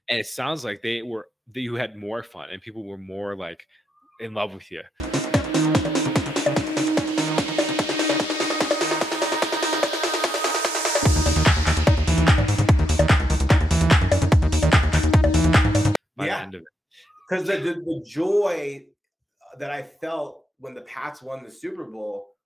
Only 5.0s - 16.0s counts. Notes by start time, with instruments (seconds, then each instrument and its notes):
Already playing: ambient pad D#4, riser
5.03 analog synth bass C#2, closed hi-hat
5.14 analog synth bass C#2, acid bass C#3, snare, open hi-hat
5.24 analog synth bass C#2, closed hi-hat
5.34 acid bass C#4, kick, snare, closed hi-hat, high bongo
5.44 analog synth bass C#2, closed hi-hat
5.54 analog synth bass C#2, acid bass D#3, snare, open hi-hat
5.65 analog synth bass C#2, closed hi-hat
5.75 acid bass C3, kick, snare, closed hi-hat
5.85 analog synth bass F2, acid bass D#3, closed hi-hat, high bongo
5.95 analog synth bass F2, snare, open hi-hat
6.05 analog synth bass F2, acid bass C3, closed hi-hat
6.16 kick, snare, closed hi-hat
6.26 analog synth bass C#2, acid bass C#3, closed hi-hat
6.36 analog synth bass C#2, snare, open hi-hat
6.46 analog synth bass C#2, acid bass C#3, closed hi-hat, high bongo
6.56 acid bass C#3, kick, snare, closed hi-hat
6.67 analog synth bass G#1, closed hi-hat
6.77 analog synth bass G#1, acid bass C#3, snare, open hi-hat
6.87 analog synth bass G#1, closed hi-hat
6.97 acid bass C#4, kick, snare, closed hi-hat, high bongo
7.07 analog synth bass C#2, closed hi-hat
7.18 analog synth bass C#2, acid bass D#3, snare, open hi-hat
7.28 analog synth bass C#2, closed hi-hat
7.38 acid bass C3, kick, snare, closed hi-hat
7.48 analog synth bass C#2, acid bass D#3, closed hi-hat
7.58 analog synth bass C#2, snare, open hi-hat, high bongo
7.69 analog synth bass C#2, acid bass C3, closed hi-hat
7.79 kick, snare, closed hi-hat
7.89 analog synth bass C#2, acid bass C#3, snare, closed hi-hat
7.99 analog synth bass C#2, snare, open hi-hat
8.09 analog synth bass C#2, acid bass C#3, snare, closed hi-hat, high bongo
8.20 acid bass C#3, kick, snare, closed hi-hat
8.30 analog synth bass C#2, snare, closed hi-hat
8.40 analog synth bass C#2, acid bass C#3, snare, open hi-hat
8.50 analog synth bass C#2, snare, closed hi-hat
8.61 acid bass C#4, kick, snare, closed hi-hat
8.71 analog synth bass C#2, snare, closed hi-hat, high bongo
8.81 analog synth bass C#2, acid bass D#3, snare, open hi-hat
8.91 analog synth bass C#2, snare, closed hi-hat
9.01 acid bass C3, kick, snare, closed hi-hat
9.12 analog synth bass F2, acid bass D#3, snare, closed hi-hat
9.22 analog synth bass F2, snare, open hi-hat, high bongo
9.32 analog synth bass F2, acid bass C3, snare, closed hi-hat
9.42 kick, snare, closed hi-hat
9.52 analog synth bass C#2, acid bass C#3, snare, closed hi-hat
9.63 analog synth bass C#2, snare, open hi-hat
9.73 analog synth bass C#2, acid bass C#3, snare, closed hi-hat
9.83 acid bass C#3, kick, snare, closed hi-hat, high bongo
9.93 analog synth bass G#1, snare, closed hi-hat
10.03 analog synth bass G#1, acid bass C#3, snare, open hi-hat
10.14 analog synth bass G#1, snare, closed hi-hat
10.24 acid bass C#4, kick, snare, closed hi-hat, swell
10.34 analog synth bass C#2, snare, closed hi-hat, high bongo
10.44 analog synth bass C#2, acid bass C#4, snare, open hi-hat
10.54 analog synth bass C#2, snare, closed hi-hat
10.65 acid bass D#3, kick, snare, closed hi-hat
10.75 analog synth bass F2, acid bass C#3, snare, closed hi-hat
10.85 analog synth bass F2, acid bass D#3, snare, open hi-hat
10.95 analog synth bass F2, acid bass C#3, snare, closed hi-hat, high bongo
11.05 ambient pad D#4, kick, closed hi-hat, crash, downlifter
11.16 analog synth bass D#2, acid bass D#3, closed hi-hat
11.26 analog synth bass D#2, open hi-hat, high bongo
11.36 analog synth bass D#2, acid bass D#3, closed hi-hat
11.46 acid bass D#3, kick, clap, closed hi-hat
11.56 analog synth bass D#2, closed hi-hat
11.67 analog synth bass D#2, acid bass D#3, clap, open hi-hat
11.77 analog synth bass D#2, closed hi-hat
11.87 acid bass D#4, kick, closed hi-hat, high bongo
11.97 analog synth bass D#2, closed hi-hat
12.07 analog synth bass D#2, acid bass E3, open hi-hat
12.18 analog synth bass D#2, closed hi-hat
12.28 acid bass C#3, kick, clap, closed hi-hat
12.38 analog synth bass G#2, acid bass E3, closed hi-hat, high bongo
12.48 analog synth bass G#2, open hi-hat
12.58 analog synth bass G#2, acid bass C#3, closed hi-hat
12.69 kick, closed hi-hat
12.79 analog synth bass D#2, acid bass D#3, closed hi-hat
12.89 analog synth bass D#2, open hi-hat
12.99 analog synth bass D#2, acid bass D#3, closed hi-hat, high bongo
13.10 acid bass D#3, kick, clap, closed hi-hat
13.20 analog synth bass C#2, closed hi-hat
13.30 analog synth bass C#2, acid bass D#3, open hi-hat
13.40 analog synth bass C#2, closed hi-hat
13.50 acid bass D#4, kick, clap, closed hi-hat, high bongo
13.61 analog synth bass D#2, closed hi-hat
13.71 analog synth bass D#2, acid bass E3, open hi-hat
13.81 analog synth bass D#2, closed hi-hat
13.91 acid bass C#3, kick, clap, closed hi-hat
14.01 analog synth bass F#2, acid bass E3, closed hi-hat
14.12 analog synth bass F#2, open hi-hat, high bongo
14.22 analog synth bass F#2, acid bass C#3, closed hi-hat
14.32 kick, closed hi-hat
14.42 analog synth bass D#2, acid bass D#3, closed hi-hat
14.52 analog synth bass D#2, open hi-hat
14.63 analog synth bass D#2, acid bass D#3, closed hi-hat, high bongo
14.73 acid bass D#3, kick, clap, closed hi-hat
14.83 analog synth bass D#2, closed hi-hat
14.93 analog synth bass D#2, acid bass D#3, clap, open hi-hat
15.03 analog synth bass D#2, closed hi-hat
15.14 acid bass D#4, kick, closed hi-hat
15.24 analog synth bass D#2, closed hi-hat, high bongo
15.34 analog synth bass D#2, acid bass E3, open hi-hat
15.44 analog synth bass D#2, closed hi-hat
15.54 acid bass C#3, kick, clap, closed hi-hat
15.65 analog synth bass G#2, acid bass E3, closed hi-hat
15.75 analog synth bass G#2, open hi-hat, high bongo
15.85 analog synth bass G#2, acid bass C#3, closed hi-hat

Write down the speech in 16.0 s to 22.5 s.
by yeah. the end of it. Because the, the, the joy that I felt when the Pats won the Super Bowl